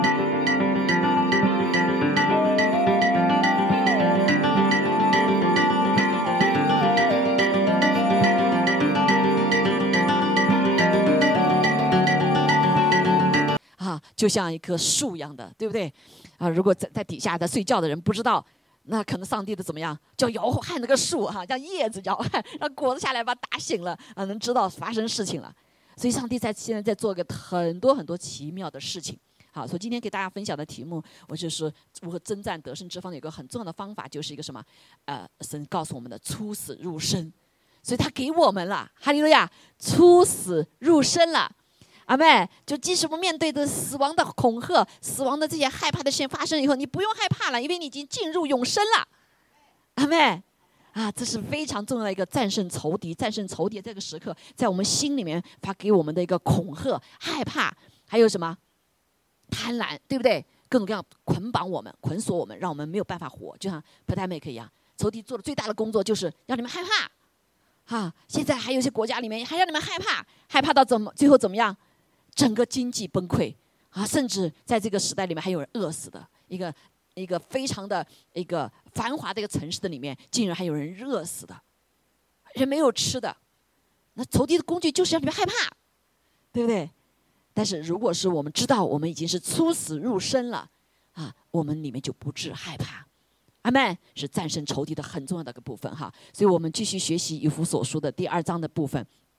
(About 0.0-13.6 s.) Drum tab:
CL |x--x--x--x--x--x|--x--x--x--x--x-|-x--x--x--x--x--|-x--x--x--x--x--|

CL |x--x--x--x--x--x|--x--x--x--x--x-|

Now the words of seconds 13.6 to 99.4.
啊，就像一棵树一样的，对不对？啊，如果在在底下在睡觉的人不知道，那可能上帝的怎么样，叫摇撼那个树哈，让叶子摇撼，让果子下来把打醒了啊，能知道发生事情了。所以上帝在现在在做个很多很多奇妙的事情。好，所以今天给大家分享的题目，我就是如何征战得胜之方的一个很重要的方法，就是一个什么？呃，神告诉我们的出死入生，所以他给我们了，哈利路亚，出死入生了，阿妹，就即使我们面对的死亡的恐吓、死亡的这些害怕的事情发生以后，你不用害怕了，因为你已经进入永生了，阿妹，啊，这是非常重要的一个战胜仇敌、战胜仇敌这个时刻，在我们心里面发给我们的一个恐吓、害怕，还有什么？贪婪，对不对？各种各样捆绑我们、捆锁我们，让我们没有办法活，就像普泰梅克一样。仇敌做的最大的工作就是让你们害怕，哈！现在还有一些国家里面还让你们害怕，害怕到怎么最后怎么样？整个经济崩溃啊！甚至在这个时代里面还有人饿死的，一个一个非常的一个繁华的一个城市的里面，竟然还有人饿死的，人没有吃的。那仇敌的工具就是让你们害怕，对不对？但是，如果是我们知道我们已经是出死入生了，啊，我们里面就不致害怕。阿门，是战胜仇敌的很重要的一个部分哈。所以我们继续学习以弗所书的第二章的部分。